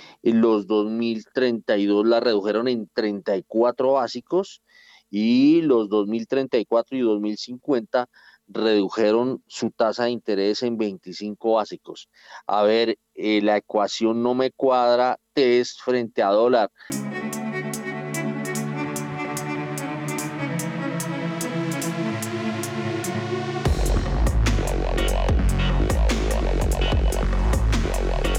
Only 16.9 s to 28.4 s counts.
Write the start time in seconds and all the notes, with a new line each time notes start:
Already playing: C#3 G#3 E4, riser
16.92 G#3, open hi-hat
17.02 G#3
17.12 D3 A3 F#4
17.23 A3
17.33 A3, closed hi-hat
17.43 A3
17.53 F#4
17.63 A3
17.73 A3, closed hi-hat
17.84 F#4
17.94 A3
18.04 A3
18.14 E4, closed hi-hat
18.25 A3
18.35 A3
18.45 F#4, closed hi-hat
18.55 A3, open hi-hat
18.66 A3
18.76 D4
18.86 D3
18.96 D3, closed hi-hat
19.06 D3
19.17 D4
19.27 D3
19.37 D3, closed hi-hat
19.47 D4
19.57 D3
19.68 D3
19.78 C#4, closed hi-hat
19.88 D3
19.98 D3
20.08 D4, closed hi-hat
20.18 D3, open hi-hat
20.29 D3
20.39 C#3 A3 C#4 E4
20.49 E3
20.59 E3, closed hi-hat
20.70 E3
20.80 C#4
20.90 E3
21.00 E3, closed hi-hat
21.10 C#4
21.20 E3
21.31 E3
21.41 B3, closed hi-hat
21.51 E3
21.61 E3
21.72 C#4, closed hi-hat
21.82 E3, open hi-hat
21.92 E3
22.02 A3
22.12 A2
22.22 A2, closed hi-hat
22.33 A2
22.43 A3
22.53 A2
22.63 A2, closed hi-hat
22.74 A3
22.84 A2
22.94 A2
23.04 F#3, closed hi-hat
23.14 A2
23.65 F#1 F#4, kick, cross-stick, crash, impact
23.86 closed hi-hat
23.96 F#1
24.06 cross-stick
24.16 A1
24.27 kick, cross-stick, open hi-hat
24.47 snare, clap
24.57 F#1
24.67 closed hi-hat
24.98 F#1 F#3 C#4 F#4, cross-stick, closed hi-hat
25.08 closed hi-hat
25.29 kick, cross-stick
25.39 F#1
25.49 closed hi-hat
25.59 F#3 C#4 F#4
25.69 cross-stick
25.80 G#1
25.90 kick, cross-stick, open hi-hat
26.10 snare, clap
26.31 cross-stick, closed hi-hat
26.41 F#1
26.61 kick, closed hi-hat
26.71 closed hi-hat
26.82 F#3 C#4 F#4
26.92 F#1, kick, cross-stick
27.12 closed hi-hat
27.23 F#1
27.33 cross-stick
27.43 A1
27.53 kick, cross-stick, open hi-hat
27.74 snare, clap
27.84 F#1
27.94 closed hi-hat
28.24 F#1 F#3 C#4 F#4, cross-stick, closed hi-hat
28.35 closed hi-hat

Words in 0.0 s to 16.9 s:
los 2032 la redujeron en 34 básicos y los 2034 y 2050 redujeron su tasa de interés en 25 básicos. A ver, eh, la ecuación no me cuadra test frente a dólar,